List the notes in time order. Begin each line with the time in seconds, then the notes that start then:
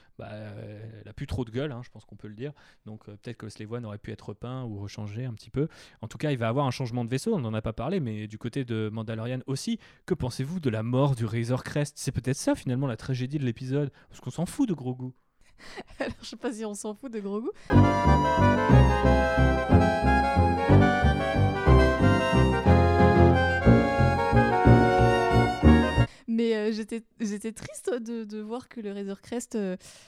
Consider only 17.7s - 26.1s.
17.71 G1 G2 D3 G3 B3 F4 B5
17.76 B4 D5
17.83 D5 F5
18.04 D2 D3 G3 B3 F4 D5 G5
18.24 C5 E5
18.36 G1 G2 D3 G3 B3 F4 B4
18.41 D5
18.56 A4 C5
18.69 C2 C3 F3 G#3 C4 F4 G#4 A#5
18.74 C#5
18.89 G#4 C5
19.03 C2 C3 F3 G#3 C4 F4 G#4 C5 E5 G#5
19.37 C2 C3 E3 G3 C4 E4 G4 G5
19.56 C5 E5
19.69 F2 F3 G#3 C4 F4 G#4 C5 G#5
19.73 F5
19.80 E5 G5
20.02 C2 C3 F3 G#3 C4 F4 G#4 F5
20.07 G#5
20.23 C#5 F5
20.35 F2 F3 G#3 C4 F4 G#4
20.57 A#4 C#5
20.68 G1 G2 D3 G3 B3 D4 G4 B4 G5
20.72 D5
20.80 D5 F#5
21.01 D2 D3 G3 B3 D4 G4 D5
21.05 G5
21.19 C#5 E5
21.34 G1 G2 D3 G3 B3 D4 G4
21.54 G4 B4
21.66 C2 C3 E3 G3 C4 E4 G4 C5 C6
21.78 C5 E5
21.99 G1 G2 E3 G3 C4 E4 G4 C5 F5 A#5
22.19 C5 E5
22.32 C2 C3 E3 G3 C4 E4 G4 C5
22.52 G4 A#4
22.65 F2 C3 F3 G#3 C4 F4 G#4 G#5
22.70 G#4
22.98 F2 C3 F3 G#3 C4 F4 G#4
23.15 F2 C3 F3 G#3 C4 F4 G#4
23.32 C5 G5
23.50 F5
23.61 C#5 F5 G#5
23.65 A#1 A#2 F3 A#3 C#4 G#4
23.98 F1 F2
24.17 A#4 C#5
24.32 A#1 A#2 G#4 C5
24.51 F#4 A#4
24.64 A#1 A#2 D#3 A#3 C#4 F#4 F#5
24.82 C#5
24.98 A#1 A#2 A#5
25.15 F5
25.30 A#1 A#2 F#5
25.62 D#2 D#3 A#3 C#4 F#4 A#5
25.67 A#4 C#5
25.82 C5 D#5
25.96 A#1 A#2 C#5
26.00 F5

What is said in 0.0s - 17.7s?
bah, elle a plus trop de gueule, hein, je pense qu'on peut le dire. Donc euh, peut-être que le Slave One aurait pu être repeint ou rechangé un petit peu. En tout cas, il va avoir un changement de vaisseau, on n'en a pas parlé, mais du côté de Mandalorian aussi. Que pensez-vous de la mort du Razor Crest? C'est peut-être ça finalement la tragédie de l'épisode, parce qu'on s'en fout de Grogu. Alors, je sais pas si on s'en fout de Grogu,